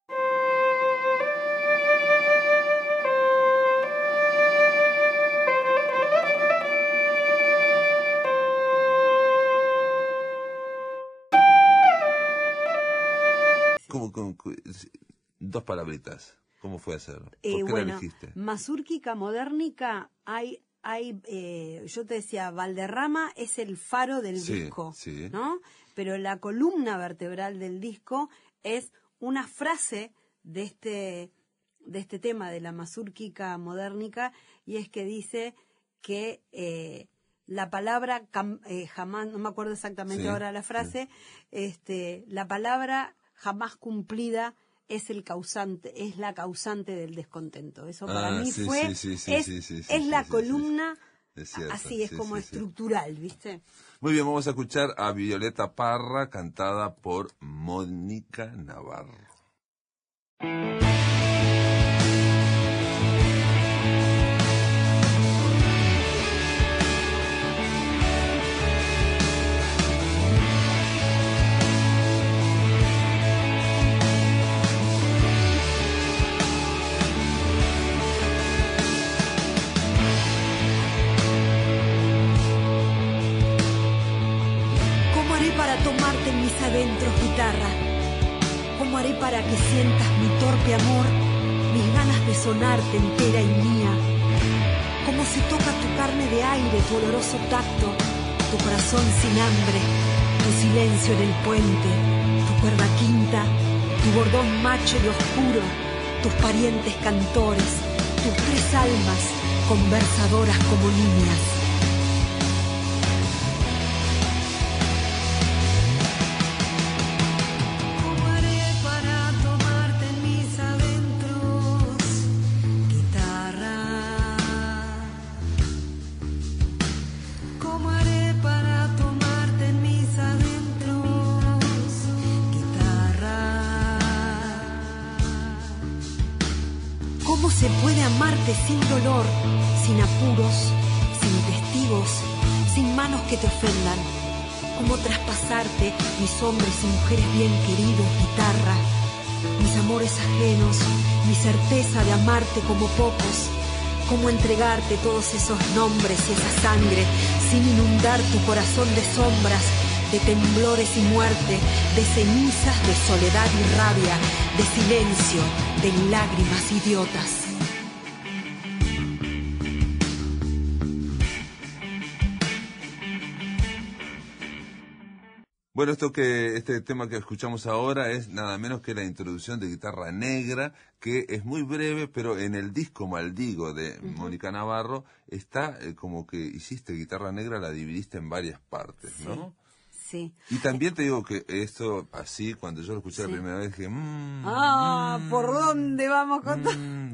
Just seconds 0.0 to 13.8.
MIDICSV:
0, 0, Header, 1, 2, 480
1, 0, Start_track
1, 0, Tempo, 500000
1, 13218, End_track
2, 0, Start_track
2, 0, Title_t, "Horsehead fiddle"
2, 0, Program_c, 0, 110
2, 121, Note_on_c, 0, 72, 66
2, 1152, Note_on_c, 0, 74, 82
2, 1166, Note_off_c, 0, 72, 0
2, 2877, Note_off_c, 0, 74, 0
2, 2877, Note_on_c, 0, 74, 53
2, 2926, Note_on_c, 0, 72, 76
2, 2941, Note_off_c, 0, 74, 0
2, 3685, Note_on_c, 0, 74, 90
2, 3700, Note_off_c, 0, 72, 0
2, 5252, Note_on_c, 0, 72, 75
2, 5267, Note_off_c, 0, 74, 0
2, 5404, Note_off_c, 0, 72, 0
2, 5414, Note_on_c, 0, 72, 68
2, 5540, Note_on_c, 0, 74, 76
2, 5554, Note_off_c, 0, 72, 0
2, 5662, Note_off_c, 0, 74, 0
2, 5674, Note_on_c, 0, 72, 74
2, 5782, Note_on_c, 0, 74, 71
2, 5796, Note_off_c, 0, 72, 0
2, 5874, Note_on_c, 0, 76, 88
2, 5888, Note_off_c, 0, 74, 0
2, 5983, Note_off_c, 0, 76, 0
2, 5999, Note_on_c, 0, 74, 73
2, 6097, Note_off_c, 0, 74, 0
2, 6112, Note_on_c, 0, 74, 76
2, 6239, Note_on_c, 0, 76, 80
2, 6254, Note_off_c, 0, 74, 0
2, 6362, Note_off_c, 0, 76, 0
2, 6368, Note_on_c, 0, 74, 88
2, 7916, Note_on_c, 0, 72, 75
2, 7930, Note_off_c, 0, 74, 0
2, 10509, Note_off_c, 0, 72, 0
2, 10872, Note_on_c, 0, 79, 86
2, 11358, Note_on_c, 0, 76, 77
2, 11372, Note_off_c, 0, 79, 0
2, 11540, Note_on_c, 0, 74, 77
2, 11554, Note_off_c, 0, 76, 0
2, 12161, Note_off_c, 0, 74, 0
2, 12167, Note_on_c, 0, 76, 61
2, 12232, Note_on_c, 0, 74, 87
2, 12246, Note_off_c, 0, 76, 0
2, 13218, Note_off_c, 0, 74, 0
2, 13218, End_track
0, 0, End_of_file